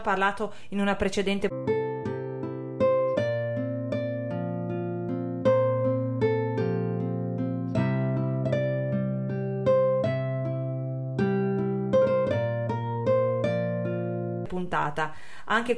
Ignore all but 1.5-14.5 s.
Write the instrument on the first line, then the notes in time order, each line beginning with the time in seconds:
nylon-string guitar
Already playing: C3 G3 E4 C5
1.67 A4
2.05 C3 G4
2.43 E4
2.80 C5
3.17 A#2 D5
3.56 C4
3.92 D5
4.31 F3
4.69 F4
5.09 C4
5.45 A#2 C5
5.84 C4
6.21 A4
6.57 F3 G4
7.00 C4
7.38 C4
7.75 C3 G3 E4 E5
7.79 G4
8.17 E4
8.45 E5
8.52 D5
8.92 G3
9.29 G4
9.66 C5
10.04 C3 E5
10.45 E4
11.19 G3 G4
11.58 E4
11.93 C5
12.02 A#4
12.07 C5
12.27 C5
12.31 A#2 D5
12.69 A#4
13.06 C5
13.44 F3 D5
13.85 F4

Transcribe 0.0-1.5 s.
parlato in una precedente